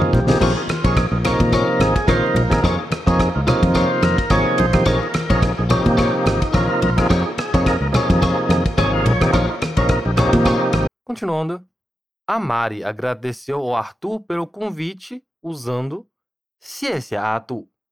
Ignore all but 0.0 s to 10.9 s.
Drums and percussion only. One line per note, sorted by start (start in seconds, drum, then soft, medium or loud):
0.02 mid tom medium
0.13 kick medium
0.13 low conga medium
0.30 snare medium
0.30 high conga medium
0.41 kick medium
0.41 cross-stick medium
0.41 ride medium
0.41 splash medium
0.69 cross-stick medium
0.69 ride medium
0.69 high conga medium
0.84 kick medium
0.84 ride medium
0.97 kick loud
0.97 cross-stick medium
0.97 ride medium
1.25 cross-stick medium
1.25 ride medium
1.25 low conga medium
1.40 kick medium
1.40 ride medium
1.40 high conga medium
1.52 kick medium
1.52 cross-stick medium
1.52 ride medium
1.80 cross-stick medium
1.80 ride medium
1.80 high conga medium
1.96 kick medium
1.96 ride medium
2.08 kick loud
2.08 cross-stick medium
2.08 ride medium
2.08 high conga medium
2.36 ride medium
2.36 low conga medium
2.51 kick medium
2.51 cross-stick medium
2.51 ride medium
2.51 high conga medium
2.64 kick medium
2.64 cross-stick medium
2.64 ride medium
2.92 cross-stick medium
2.92 ride medium
2.92 high conga medium
3.07 kick medium
3.07 ride medium
3.19 kick loud
3.19 cross-stick medium
3.19 ride medium
3.47 cross-stick medium
3.47 ride medium
3.47 low conga medium
3.63 kick medium
3.63 ride medium
3.63 high conga medium
3.75 kick medium
3.75 cross-stick medium
3.75 ride medium
4.03 cross-stick medium
4.03 ride medium
4.03 high conga medium
4.18 kick medium
4.18 ride medium
4.30 kick loud
4.30 cross-stick medium
4.30 ride medium
4.30 high conga medium
4.58 ride medium
4.58 low conga medium
4.73 kick medium
4.73 cross-stick medium
4.73 ride medium
4.73 high conga medium
4.86 kick medium
4.86 cross-stick medium
4.86 ride medium
5.14 cross-stick medium
5.14 ride medium
5.14 high conga medium
5.30 kick medium
5.30 ride medium
5.42 kick loud
5.42 cross-stick medium
5.42 ride medium
5.70 cross-stick medium
5.70 ride medium
5.70 low conga medium
5.86 kick medium
5.86 ride medium
5.86 high conga medium
5.98 kick medium
5.98 cross-stick medium
5.98 ride medium
6.26 cross-stick medium
6.26 ride medium
6.26 high conga medium
6.42 kick medium
6.42 ride medium
6.54 kick loud
6.54 cross-stick medium
6.54 ride medium
6.54 high conga medium
6.82 ride medium
6.82 low conga medium
6.98 kick medium
6.98 cross-stick medium
6.98 ride medium
7.10 kick medium
7.10 cross-stick medium
7.10 ride medium
7.38 cross-stick medium
7.38 ride medium
7.54 kick medium
7.54 ride medium
7.66 kick loud
7.66 cross-stick medium
7.66 ride medium
7.94 cross-stick medium
7.94 ride medium
7.94 low conga medium
8.10 kick medium
8.10 ride medium
8.10 high conga medium
8.22 kick medium
8.22 cross-stick medium
8.22 ride medium
8.22 low conga medium
8.50 cross-stick medium
8.50 ride medium
8.50 high conga medium
8.66 kick medium
8.66 ride medium
8.78 kick loud
8.78 cross-stick medium
8.78 ride medium
8.78 high conga medium
9.06 ride medium
9.06 low conga medium
9.21 kick medium
9.21 cross-stick medium
9.21 ride medium
9.21 high conga medium
9.33 kick medium
9.33 cross-stick medium
9.33 ride medium
9.62 cross-stick medium
9.62 ride medium
9.62 high conga medium
9.77 kick medium
9.77 ride medium
9.89 kick loud
9.89 cross-stick medium
9.89 ride medium
10.17 cross-stick medium
10.17 ride medium
10.17 low conga medium
10.33 kick medium
10.33 ride medium
10.33 high conga medium
10.45 kick medium
10.45 cross-stick medium
10.45 ride medium
10.73 cross-stick medium
10.73 ride medium
10.73 high conga medium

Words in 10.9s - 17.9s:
Continuando. A Mari agradeceu ao Arthur pelo convite usando 谢谢阿杜.